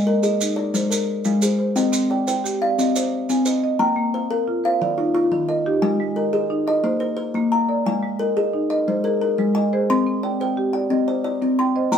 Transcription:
0.00 0.24 G#3 medium
0.00 0.24 D#5 medium
0.07 0.58 A#4 medium
0.07 0.22 D#5 medium
0.23 0.57 G#4 medium
0.23 0.75 D#5 medium
0.23 maracas medium
0.41 0.75 D#4 medium
0.41 maracas medium
0.56 1.09 A#4 medium
0.56 1.08 D5 medium
0.74 1.08 G#3 medium
0.74 1.09 C5 medium
0.74 maracas medium
0.91 1.42 A#4 medium
0.91 maracas medium
1.25 1.59 G#3 medium
1.25 1.76 F5 medium
1.25 maracas medium
1.42 1.93 G#4 medium
1.42 1.57 C5 medium
1.42 maracas medium
1.59 1.93 C5 medium
1.76 2.10 C4 medium
1.76 2.10 D#5 medium
1.76 2.27 G5 medium
1.76 maracas medium
1.92 2.27 C4 medium
1.92 maracas medium
2.10 2.61 D5 medium
2.10 2.26 G5 medium
2.27 2.61 C5 medium
2.27 2.78 G5 medium
2.27 maracas medium
2.44 2.78 G4 medium
2.44 maracas medium
2.62 3.13 D5 medium
2.62 3.12 F5 medium
2.79 3.12 C4 medium
2.79 3.13 D#5 medium
2.79 maracas medium
2.96 3.46 C5 medium
2.96 3.47 D5 medium
2.96 maracas medium
3.29 3.63 C4 medium
3.29 3.80 G#5 medium
3.29 maracas soft
3.46 3.97 C5 medium
3.46 3.62 D#5 medium
3.46 maracas medium
3.64 3.97 D#5 medium
3.79 4.13 A#3 medium
3.79 4.14 G5 medium
3.79 4.30 A#5 medium
3.96 4.30 A#3 medium
4.14 4.65 C5 medium
4.14 4.30 F5 medium
4.31 4.64 A#4 medium
4.31 4.82 F5 medium
4.48 4.81 F4 medium
4.64 5.15 C5 medium
4.64 4.99 F5 medium
4.81 5.15 D#3 medium
4.81 4.98 D5 medium
4.98 5.49 D#4 medium
4.98 5.13 F4 medium
5.15 5.66 F4 medium
5.32 5.66 D#3 medium
5.49 5.82 A#4 medium
5.49 6.00 D#5 medium
5.66 6.17 D#4 medium
5.66 6.00 G4 medium
5.82 6.16 G#3 medium
5.82 6.17 A#4 medium
5.82 6.33 G#5 medium
6.00 6.34 G#3 medium
6.16 6.67 A#4 medium
6.16 6.32 D#5 medium
6.33 6.67 G#4 medium
6.33 6.84 D#5 medium
6.50 6.84 D#4 medium
6.67 6.99 A#4 medium
6.67 7.01 D#5 medium
6.84 7.18 A#3 medium
6.84 7.01 C5 medium
7.00 7.52 A#4 medium
7.00 7.15 C5 medium
7.17 7.68 C5 medium
7.34 7.69 A#3 medium
7.52 7.84 F5 medium
7.52 8.03 A#5 medium
7.68 8.20 A#4 medium
7.68 8.03 D5 medium
7.86 8.20 G#3 medium
7.86 8.20 F5 medium
7.86 8.37 G#5 medium
8.03 8.37 G#3 medium
8.19 8.70 A#4 medium
8.19 8.35 D#5 medium
8.37 8.71 G#4 medium
8.37 8.87 D#5 medium
8.53 8.87 D#4 medium
8.70 9.22 A#4 medium
8.70 9.21 D#5 medium
8.88 9.22 G#3 medium
8.88 9.22 C5 medium
9.04 9.55 G#4 medium
9.04 9.20 A#4 medium
9.21 9.72 A#4 medium
9.38 9.72 G#3 medium
9.38 9.73 G#3 medium
9.55 10.07 D#5 medium
9.55 10.06 G#5 medium
9.73 10.24 G#4 medium
9.73 10.07 C5 loud
9.90 10.24 C4 medium
9.90 10.40 C6 medium
10.07 10.40 C4 medium
10.23 10.74 D5 medium
10.23 10.39 G5 medium
10.41 10.74 C5 medium
10.41 10.91 G5 medium
10.57 10.91 G4 medium
10.73 11.25 D5 medium
10.73 11.24 G5 medium
10.90 11.25 C4 medium
10.90 11.25 D#5 medium
11.08 11.59 C5 medium
11.08 11.23 D5 medium
11.24 11.75 D5 medium
11.42 11.76 C4 medium
11.59 11.92 G5 medium
11.59 11.97 C6 medium
11.76 11.97 C5 medium
11.76 11.97 D#5 medium
11.92 11.97 A#3 medium
11.92 11.97 G5 medium
11.92 11.97 A#5 medium
11.92 maracas medium

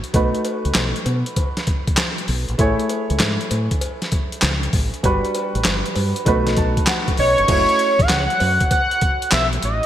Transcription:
0.00 0.10 E4 medium
0.00 0.11 F#4 medium
0.00 0.11 C#5 medium
0.00 closed hi-hat soft
0.14 0.31 B1 loud
0.14 2.55 A3 medium
0.14 2.55 D#4 medium
0.14 2.55 F#4 medium
0.14 2.56 B4 medium
0.14 kick loud
0.14 closed hi-hat medium
0.14 cowbell medium
0.35 closed hi-hat soft
0.45 closed hi-hat medium
0.45 cowbell medium
0.65 0.73 C#2 medium
0.65 closed hi-hat soft
0.74 0.92 B1 medium
0.74 snare loud
0.74 clap medium
0.74 closed hi-hat medium
0.74 cowbell medium
0.96 closed hi-hat soft
1.06 1.22 B2 loud
1.06 closed hi-hat medium
1.06 cowbell medium
1.26 closed hi-hat medium
1.36 kick loud
1.36 closed hi-hat medium
1.36 cowbell medium
1.57 snare medium
1.57 closed hi-hat medium
1.67 kick loud
1.67 closed hi-hat medium
1.87 kick loud
1.87 closed hi-hat medium
1.97 snare loud
1.97 clap loud
1.97 closed hi-hat medium
1.97 cowbell medium
2.18 closed hi-hat soft
2.28 2.45 B1 medium
2.28 open hi-hat medium
2.48 2.57 A#1 medium
2.48 closed hi-hat soft
2.58 2.75 A1 medium
2.58 4.99 A3 medium
2.58 5.00 E4 medium
2.58 5.00 G#4 medium
2.58 5.01 C#5 medium
2.58 kick loud
2.58 closed hi-hat medium
2.58 cowbell medium
2.79 closed hi-hat soft
2.89 closed hi-hat medium
2.89 cowbell medium
3.10 3.18 C#2 medium
3.10 closed hi-hat medium
3.19 3.37 G#2 medium
3.19 snare loud
3.19 clap medium
3.19 closed hi-hat medium
3.19 cowbell medium
3.41 closed hi-hat soft
3.51 3.67 A2 medium
3.51 closed hi-hat medium
3.51 cowbell medium
3.71 kick medium
3.71 closed hi-hat medium
3.81 closed hi-hat medium
3.81 cowbell medium
4.02 snare medium
4.02 closed hi-hat soft
4.12 kick loud
4.12 closed hi-hat medium
4.32 closed hi-hat medium
4.42 4.68 C#2 loud
4.42 snare loud
4.42 clap loud
4.42 closed hi-hat medium
4.42 cowbell medium
4.63 closed hi-hat soft
4.73 4.90 A1 medium
4.73 kick loud
4.73 open hi-hat medium
4.94 closed hi-hat soft
5.03 5.20 G1 loud
5.03 6.23 G3 medium
5.03 6.24 D4 medium
5.03 6.24 F#4 medium
5.03 6.25 B4 medium
5.03 kick loud
5.03 closed hi-hat medium
5.03 cowbell medium
5.25 closed hi-hat soft
5.35 closed hi-hat medium
5.35 cowbell medium
5.55 5.63 A1 loud
5.55 closed hi-hat medium
5.64 5.82 G1 medium
5.64 snare loud
5.64 clap medium
5.64 closed hi-hat medium
5.64 cowbell medium
5.86 closed hi-hat soft
5.95 6.12 G2 medium
5.95 open hi-hat medium
5.95 cowbell medium
6.16 closed hi-hat medium
6.25 6.76 B1 loud
6.25 7.46 A3 medium
6.25 7.46 D#4 medium
6.25 7.47 F#4 medium
6.25 7.47 B4 medium
6.25 kick medium
6.25 closed hi-hat medium
6.25 cowbell medium
6.47 snare medium
6.47 closed hi-hat medium
6.57 6.86 A5 medium
6.57 kick loud
6.57 closed hi-hat medium
6.77 kick medium
6.77 closed hi-hat medium
6.87 7.16 F#5 medium
6.87 snare loud
6.87 clap medium
6.87 closed hi-hat medium
6.87 cowbell medium
7.08 kick medium
7.08 closed hi-hat soft
7.17 7.35 B1 medium
7.17 8.02 C#5 loud
7.17 7.47 D#5 medium
7.17 open hi-hat medium
7.38 7.47 G1 medium
7.38 closed hi-hat soft
7.48 7.65 F#1 medium
7.48 9.86 A3 medium
7.48 9.86 E4 medium
7.48 9.86 F#4 medium
7.48 9.86 C#5 medium
7.48 kick loud
7.48 closed hi-hat medium
7.48 crash medium
7.48 cowbell medium
7.69 closed hi-hat soft
7.79 closed hi-hat medium
7.99 8.08 A1 medium
7.99 8.72 F#5 loud
7.99 kick loud
7.99 closed hi-hat medium
8.09 8.27 C#2 medium
8.09 snare loud
8.09 clap medium
8.09 closed hi-hat medium
8.09 cowbell medium
8.30 closed hi-hat soft
8.40 8.57 F#2 loud
8.40 open hi-hat medium
8.40 cowbell medium
8.60 kick medium
8.60 closed hi-hat medium
8.71 9.29 F#5 loud
8.71 kick loud
8.71 closed hi-hat medium
8.71 cowbell medium
8.91 closed hi-hat medium
9.01 kick loud
9.01 closed hi-hat medium
9.22 closed hi-hat medium
9.31 9.57 B1 loud
9.31 9.47 E5 medium
9.31 snare loud
9.31 clap loud
9.31 closed hi-hat medium
9.31 cowbell medium
9.53 closed hi-hat soft
9.62 9.80 A1 medium
9.62 9.86 D#5 loud
9.62 closed hi-hat medium

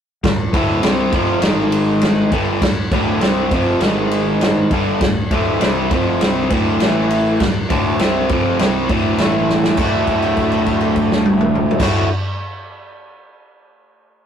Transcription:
0.23 0.51 D1 medium
0.23 0.47 D2 medium
0.23 0.48 A2 medium
0.23 kick loud
0.23 snare loud
0.23 ride loud
0.53 0.81 D1 medium
0.53 0.82 D2 medium
0.53 0.83 A2 loud
0.53 0.83 D3 loud
0.53 kick loud
0.53 ride medium
0.82 1.11 C2 medium
0.82 1.12 C3 medium
0.82 1.12 G3 medium
0.82 1.13 C4 loud
0.82 snare loud
0.82 ride loud
1.12 1.41 F1 medium
1.12 1.42 F2 medium
1.12 1.42 C3 medium
1.12 1.43 F3 loud
1.12 kick loud
1.12 ride medium
1.42 2.29 G#1 medium
1.42 2.31 G#2 medium
1.42 2.31 D#3 medium
1.42 2.32 G#3 loud
1.42 snare loud
1.42 ride loud
1.72 ride medium
2.01 snare loud
2.01 ride loud
2.32 2.60 G1 medium
2.32 2.61 G2 loud
2.32 2.62 D3 loud
2.32 2.62 G3 medium
2.32 kick loud
2.32 ride medium
2.62 2.90 D1 medium
2.62 2.86 D2 medium
2.62 2.87 A2 medium
2.62 kick loud
2.62 snare loud
2.62 ride loud
2.91 3.20 D1 loud
2.91 3.21 D2 medium
2.91 3.22 A2 loud
2.91 3.22 D3 loud
2.91 kick loud
2.91 ride medium
3.21 3.50 C2 medium
3.21 3.51 C3 loud
3.21 3.51 G3 medium
3.21 3.52 C4 loud
3.21 snare loud
3.21 ride medium
3.51 3.79 F1 medium
3.51 3.83 F2 medium
3.51 3.84 C3 medium
3.51 3.84 F3 loud
3.51 kick loud
3.51 ride medium
3.81 4.67 G#1 loud
3.81 4.71 G#2 loud
3.81 4.72 D#3 medium
3.81 4.72 G#3 loud
3.81 snare loud
3.81 ride medium
4.11 ride medium
4.41 snare loud
4.41 ride medium
4.71 4.99 G1 loud
4.71 5.00 G2 medium
4.71 5.01 D3 medium
4.71 5.01 G3 loud
4.71 kick loud
4.71 ride medium
5.01 5.29 D1 medium
5.01 5.26 D2 medium
5.01 5.26 A2 medium
5.01 kick loud
5.01 snare loud
5.01 ride loud
5.31 5.59 D1 loud
5.31 5.60 D2 loud
5.31 5.61 A2 medium
5.31 5.61 D3 loud
5.31 kick loud
5.31 ride medium
5.61 5.89 C2 medium
5.61 5.90 C3 medium
5.61 5.90 G3 loud
5.61 5.91 C4 loud
5.61 snare loud
5.61 ride loud
5.91 6.19 F1 medium
5.91 6.20 F2 medium
5.91 6.20 C3 loud
5.91 6.22 F3 loud
5.91 kick loud
5.91 ride medium
6.21 6.49 C2 medium
6.21 6.50 C3 medium
6.21 6.51 G3 loud
6.21 6.51 C4 loud
6.21 snare loud
6.21 ride loud
6.50 6.79 D1 loud
6.50 6.80 D2 medium
6.50 6.80 A2 loud
6.50 6.81 D3 loud
6.50 kick loud
6.50 ride medium
6.80 7.37 A1 medium
6.80 7.40 A2 medium
6.80 7.41 E3 loud
6.80 7.41 A3 loud
6.80 snare loud
6.80 ride loud
7.11 ride medium
7.40 7.68 D1 medium
7.40 7.65 D2 medium
7.40 7.65 A2 medium
7.40 kick loud
7.40 snare loud
7.40 ride loud
7.69 7.98 D1 medium
7.69 7.99 D2 medium
7.69 7.99 A2 loud
7.69 8.00 D3 loud
7.69 kick loud
7.69 ride medium
7.99 8.28 C2 medium
7.99 8.29 C3 loud
7.99 8.29 G3 medium
7.99 8.30 C4 loud
7.99 snare loud
7.99 ride loud
8.29 8.58 F1 medium
8.29 8.59 F2 medium
8.29 8.58 C3 loud
8.29 8.60 F3 loud
8.29 kick loud
8.29 ride medium
8.59 8.87 C2 loud
8.59 8.88 C3 medium
8.59 8.89 G3 medium
8.59 8.90 C4 medium
8.59 snare loud
8.59 ride loud
8.89 9.17 D1 medium
8.89 9.18 D2 loud
8.89 9.18 A2 loud
8.89 9.19 D3 loud
8.89 kick loud
8.89 ride medium
9.18 9.74 A1 medium
9.18 9.78 A2 loud
9.18 9.78 E3 loud
9.18 9.79 A3 loud
9.18 snare loud
9.18 ride medium
9.49 snare medium
9.64 snare loud
9.77 11.69 D1 loud
9.77 11.78 D2 medium
9.77 11.79 A2 loud
9.77 11.80 D3 loud
9.77 11.81 A3 loud
9.77 kick loud
9.77 crash medium
9.82 11.82 F#4 loud
10.07 kick medium
10.07 crash soft
10.22 crash soft
10.37 kick medium
10.37 crash soft
10.52 crash soft
10.66 kick medium
10.66 crash medium
10.81 crash medium
10.96 kick medium
10.96 crash medium
11.12 snare medium
11.26 high tom loud
11.41 mid tom loud
11.55 mid tom medium
11.71 floor tom loud
11.78 12.04 D1 medium
11.78 12.06 D2 medium
11.78 12.06 A2 loud
11.78 12.07 D3 loud
11.78 12.07 A3 loud
11.78 kick loud
11.78 snare loud
11.78 crash loud
11.83 12.08 F#4 loud

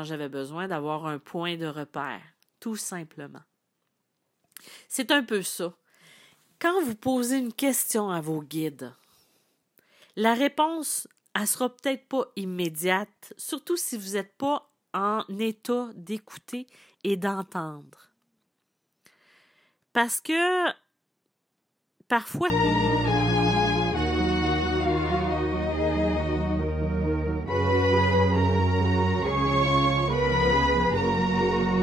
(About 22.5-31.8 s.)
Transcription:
22.50 23.93 A#1 medium
22.50 22.64 F3 medium
22.50 22.64 D4 medium
22.50 23.96 D4 medium
22.50 23.09 A#4 loud
22.50 23.08 A#5 loud
22.63 22.86 G#3 medium
22.63 23.08 D#4 medium
22.85 23.08 F3 medium
23.07 23.29 D3 medium
23.07 23.96 F4 medium
23.07 23.96 G#4 medium
23.07 23.96 G#5 loud
23.29 23.52 F3 medium
23.52 23.74 G#3 medium
23.74 23.96 F3 medium
23.96 27.44 D#2 medium
23.96 24.17 D#3 medium
23.96 27.44 D#4 medium
23.96 25.70 F#4 medium
23.96 24.85 F#4 medium
23.96 24.84 F#5 medium
24.18 24.41 F#3 medium
24.41 24.63 D#3 medium
24.63 24.85 F#3 medium
24.85 25.08 D#3 medium
24.85 25.29 F4 medium
24.85 25.30 F5 medium
25.08 25.30 F#3 medium
25.29 25.52 D#3 medium
25.29 27.04 D#4 medium
25.29 27.04 D#5 medium
25.53 25.74 F#3 medium
25.74 25.94 D#3 medium
25.74 26.16 G#4 medium
25.95 26.17 F#3 medium
26.17 26.39 D#3 medium
26.17 26.60 F#4 medium
26.38 26.60 F#3 medium
26.60 26.82 D#3 medium
26.60 27.49 A#4 medium
26.82 27.04 F#3 medium
27.03 27.26 D#3 medium
27.26 27.48 F#3 medium
27.48 29.20 F#2 medium
27.48 27.69 C#3 medium
27.48 30.05 C#4 medium
27.48 27.92 F#4 medium
27.48 28.33 B4 loud
27.48 28.33 B5 loud
27.70 27.92 F#3 medium
27.92 28.15 C#3 medium
27.92 28.37 G#4 medium
28.15 28.37 F#3 medium
28.36 28.59 C#3 medium
28.36 28.81 A#4 medium
28.36 29.23 A#4 medium
28.36 29.23 A#5 medium
28.59 28.80 F#3 medium
28.80 29.02 C#3 medium
28.80 29.24 F#4 medium
29.03 29.24 F#3 medium
29.24 30.92 C#2 medium
29.24 29.44 C#3 medium
29.24 29.66 G#4 medium
29.24 30.09 C#5 loud
29.24 30.09 C#6 loud
29.45 29.66 F3 medium
29.66 29.87 C#3 medium
29.66 30.08 F4 medium
29.88 30.09 F3 medium
30.08 30.30 C#3 medium
30.08 30.95 B3 medium
30.08 30.51 A#4 medium
30.08 30.94 B4 loud
30.08 30.95 B5 loud
30.31 30.52 F3 medium
30.52 30.74 C#3 medium
30.52 30.95 G#4 medium
30.75 30.96 F3 medium
30.95 31.83 F#1 medium
30.95 31.15 C#3 medium
30.95 31.83 A#3 medium
30.95 31.83 F#4 medium
30.95 31.83 A#4 medium
30.95 31.81 A#5 loud
31.18 31.40 F#3 medium
31.39 31.61 C#3 medium
31.61 31.83 F#3 medium

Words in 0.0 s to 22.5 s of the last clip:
j'avais besoin d'avoir un point de repère, tout simplement. C'est un peu ça. Quand vous posez une question à vos guides, la réponse, elle sera peut-être pas immédiate, surtout si vous n'êtes pas en état d'écouter et d'entendre. Parce que parfois